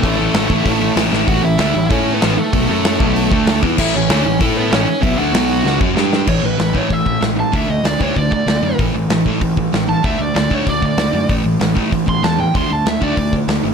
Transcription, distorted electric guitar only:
\new Staff \with { instrumentName = "Distorted electric guitar" } { \clef bass \time 4/4 \key a \major \tempo 4 = 192 <a, e a cis' e'>8 <a, e a cis' e'>8 <a, e a cis' e'>8 <a, e a cis' e'>8 <a, e a cis' e'>8 <a, e a cis' e'>8 <a, e a cis' e'>8 <a, e a cis' e'>8 | <a, e a>8 <a, e>8 <d a d'>8 <a, e>8 <a e' a'>4 <a, e a>8 r8 | <b, fis b>8 <fis cis' fis'>4 <b, fis b>4 <d a d'>4 <e b e'>8 | <a, e a>8 <a, e>8 <d a d'>8 <a, e>8 <a e' a'>4 <a, e a>8 r8 |
<b, fis b>8 <d a d'>8 <b, fis b>4 <cis gis cis'>8 <fis cis' fis'>8 <g d' g'>4 | <a, e a>8 <a, e>8 <a, e>8 <a, e a>8 <a, e>8 <a, e>8 <a, e>8 <a, e>8 | <d a d'>8 <d a>8 <d a>8 <d a d'>8 <d a>8 <d a>8 <d a>8 <d a>8 | <a, e a>8 <a, e>8 <a, e>8 <a, e a>8 <a, e>8 <a, e>8 <a, e>8 <a, e>8 |
<d a d'>8 <d a>8 <d a>8 <d a d'>8 <d a>8 <d a>8 <d a>8 <d a>8 | <a, e a>8 <a, e>8 <a, e>8 <a, e a>8 <a, e>8 <a, e>8 <a, e>8 <a, e>8 | <d a d'>8 <d a>8 <d a>8 <d a d'>8 <d a>8 <d a>8 <d a>8 <d a>8 | }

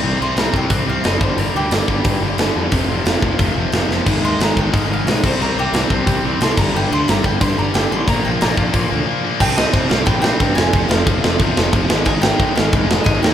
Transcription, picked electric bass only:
\new Staff \with { instrumentName = "Picked electric bass" } { \clef bass \time 4/4 \key c \minor \tempo 4 = 180 c,8 c,8 c,8 c,8 c,8 c,8 fis,,8 g,,8 | g,,8 d,8 g,,8 g,,8 g,8 g,,8 g,,8 f,8 | f,,8 f,,8 f,,8 f,,8 f,,8 f,,8 f,,8 f,,8 | aes,,8 ees,8 aes,,8 aes,,8 aes,8 aes,,8 b,,8 c,8 |
c,8 c,8 c,8 c,8 c,8 c,8 c,8 g,,8 | g,,8 d,8 g,,8 g,,8 g,8 g,,8 g,,8 a,,8 | bes,,8 bes,,8 bes,,8 bes,,8 bes,,8 d,8 r4 | c,4 c8 c,8 bes,,4 g,8 f,,8 |
f,,8 f,,8 f,,8 f,,8 f,,8 f,,8 f,,8 aes,,8 | aes,,4 aes,8 aes,,8 f,,4 aes,,8 ees,8 | }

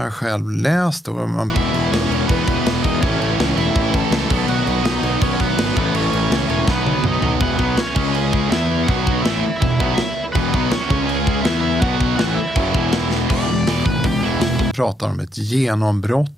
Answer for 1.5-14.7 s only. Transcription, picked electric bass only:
\new Staff \with { instrumentName = "Picked electric bass" } { \clef bass \time 4/4 \key e \major \tempo 4 = 163 e,,8 e,,8 e,,8 e,,8 e,,8 e,,8 e,,8 e,8 | a,,8 a,,8 cis,8 e,,8 a,,4 cis,8 b,,8 | b,,8 b,,8 b,,8 b,,8 b,,8 b,,8 gis,,8 a,,8 | a,,8 a,,8 cis,8 e,,8 b,,4 b,,8 b,,8 |
e,,8 b,,8 r8 cis,4. e,4 | b,,4 a,,8 r8 e,,8 b,,8 r4 | e,,8 b,,8 r8 cis,4. e,4 | b,,4 a,,8 r8 fis,,8 e,,4. |
e,,8 e,,8 e,,8 gis,,8 cis,8 e,,8 e,,8 e,,8 | }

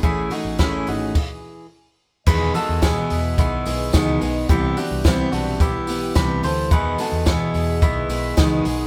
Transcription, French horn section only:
\new Staff \with { instrumentName = "French horn section" } { \time 4/4 \key e \major \tempo 4 = 108 r1 | <e gis' dis''>1 | <e b e'>1 | <e gis' dis''>1 | }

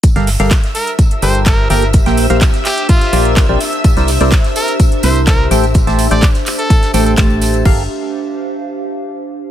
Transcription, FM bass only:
\new Staff \with { instrumentName = "FM bass" } { \clef bass \time 4/4 \key g \dorian \tempo 4 = 126 r16 g,,8 g,,16 r4. g,,4 g,,8~ | g,,16 bes,,8 bes,,16 r4. bes,,8. bes,,16 r8 | r16 c,8 c,16 r4. c,4 a,,8~ | a,,16 a,,8 a,,16 r4. a,,8 a,,4 |
g,,8 r2. r8 | }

